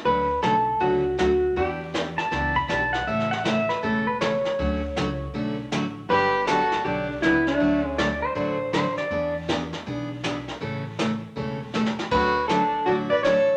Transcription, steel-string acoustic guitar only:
X:1
M:4/4
L:1/16
Q:"Swing" 1/4=159
K:D
V:1 name="Steel-string acoustic guitar"
[D,F,A,CF]2 z2 [D,F,A,CF] z3 [D,F,A,CF]2 z2 [D,F,A,CF] z3 | [E,B,DG]2 z2 [E,B,DG] z3 [E,B,DG]2 z2 [E,B,DG] z3 | [C,E,A,CA]2 z2 [C,E,A,CA] z3 [C,E,A,CA]2 z2 [C,E,A,CA] z3 | [D,F,A,CF]2 z2 [D,F,A,CF] z3 [D,F,A,CF]2 z2 [D,F,A,CF] z3 |
[D,F,B,DG]2 z2 [D,F,B,DG] z3 [D,F,B,DG]2 z2 [D,F,B,DG] z3 | [D,F,A,DF]2 z2 [D,F,A,DF] z3 [D,F,A,DF]2 z2 [D,F,A,DF] z3 | [E,B,D^G]2 z2 [E,B,DG] z3 [E,B,DG]2 z2 [E,B,DG] z3 | [C,E,A,CA]2 z2 [C,E,A,CA] z3 [C,E,A,CA]2 z2 [C,E,A,CA] z3 |
[D,F,A,CF]2 z2 [D,F,A,CF] z3 [D,F,A,CF]2 z2 [D,F,A,CF] z3 |]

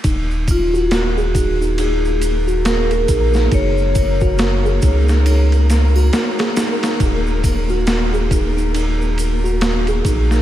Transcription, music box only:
X:1
M:4/4
L:1/16
Q:"Swing 16ths" 1/4=69
K:Ebm
V:1 name="Music box"
E3 G B A E E E3 G B A E E | E3 G B A E E E3 G B A E E | E3 G B A E E E3 G B A E E |]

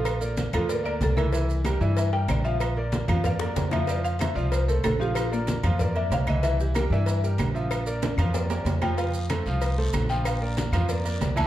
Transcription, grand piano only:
X:1
M:4/4
L:1/8
Q:1/4=188
K:Bblyd
V:1 name="Grand piano"
[F,Ff] [B,Bd]2 [F,Ff] [B,Bd] [B,Bd]2 [E,Ee] | [E,Ee]2 [G,GB] [E,Ee]2 [G,GB]2 [F,Ff]- | [F,Ff] [B,Bd]2 [F,Ff] [B,Bd] [B,Bd]2 [F,Ff] | [F,Ff]2 [A,Ac] [F,Ff]2 [A,Ac]2 [F,Ff]- |
[F,Ff] [B,Bd]2 [F,Ff] [B,Bd] [B,Bd]2 [E,Ee] | [E,Ee]2 [G,GB] [E,Ee]2 [G,GB]2 [F,Fe]- | [F,Fe] [B,Bd]2 [F,Ff] [B,Bd] [B,Bd]2 [F,Ff] | [F,Ff]2 [A,Ac] [F,Ff]2 [A,Ac]2 [F,Ff]- |
[F,Ff] [B,Bd]2 [F,Ff] [B,Bd] [B,Bd]2 [E,Ee] |]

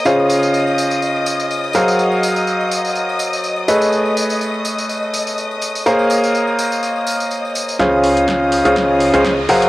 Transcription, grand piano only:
X:1
M:4/4
L:1/16
Q:"Swing 16ths" 1/4=124
K:Db
V:1 name="Grand piano"
[D,FAcdf]12- [D,FAcdf]2 [G,GABcf]2- | [G,GABcf]12- [G,GABcf]2 [=A,^G=A=B^c^d]2- | [=A,^G=A=B^c^d]16 | [B,ABcdf]16 |
[D,FAcdf]6- [D,FAcdf] [D,FAcdf]4 [D,FAcdf] z2 [G,GABcf]2 |]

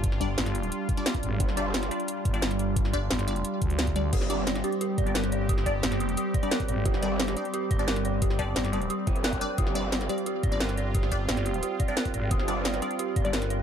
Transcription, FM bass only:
X:1
M:4/4
L:1/8
Q:1/4=176
K:Cm
V:1 name="FM bass" clef=bass
G,,,2 G,,,2 z3 A,,, | z4 z G,,,3- | G,,,2 G,,,2 z D,,3 | z4 z G,,,3- |
G,,,2 G,,,2 z3 A,,, | z4 z G,,,3- | G,,,2 G,,,2 z4 | z4 z G,,,3- |
G,,,2 G,,,2 z3 A,,, | z4 z G,,,3 |]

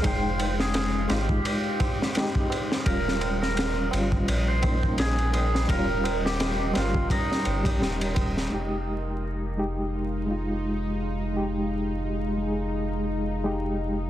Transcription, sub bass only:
X:1
M:4/4
L:1/16
Q:"Swing 16ths" 1/4=85
K:Fm
V:1 name="Sub bass" clef=bass
F,,,6 A,,,2 z8 | E,,,6 G,,,2 B,,,8 | E,,,6 G,,,2 z2 G,,, B,,, E,,,4 | F,,,16- |
F,,,16 |]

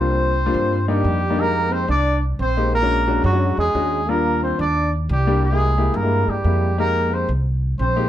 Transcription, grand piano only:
X:1
M:4/4
L:1/16
Q:1/4=178
K:Fdor
V:1 name="Grand piano"
[G,B,DF]3 z2 [G,B,DF]3 z2 [G,B,DE]4 z [G,B,DE] | [A,B,EG]6 z8 [A,B,EG]2 | z [A,^CD^F]2 z [A,CDF]2 z [A,CDF]3 z2 [A,CDF]3 z | [G,B,DF]6 z8 [G,B,DG]2 |
z [A,B,=EG]2 z [A,B,EG]2 z [A,B,EG]3 z2 [A,B,EG]3 z | [A,B,EG]6 z8 [A,B,EG]2 |]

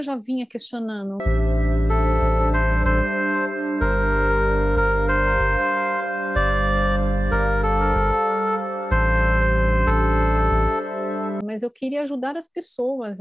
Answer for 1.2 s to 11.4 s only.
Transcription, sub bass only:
X:1
M:4/4
L:1/8
Q:"Swing 16ths" 1/4=94
K:Gdor
V:1 name="Sub bass" clef=bass
A,,,3 A,,,2 A,,, z2 | G,,,3 G,,,2 G,,, z2 | G,,,3 G,,,2 G,,, z2 | A,,,3 A,,,2 A,,, z2 |]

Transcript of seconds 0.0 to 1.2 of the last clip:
eu já vinha questionando,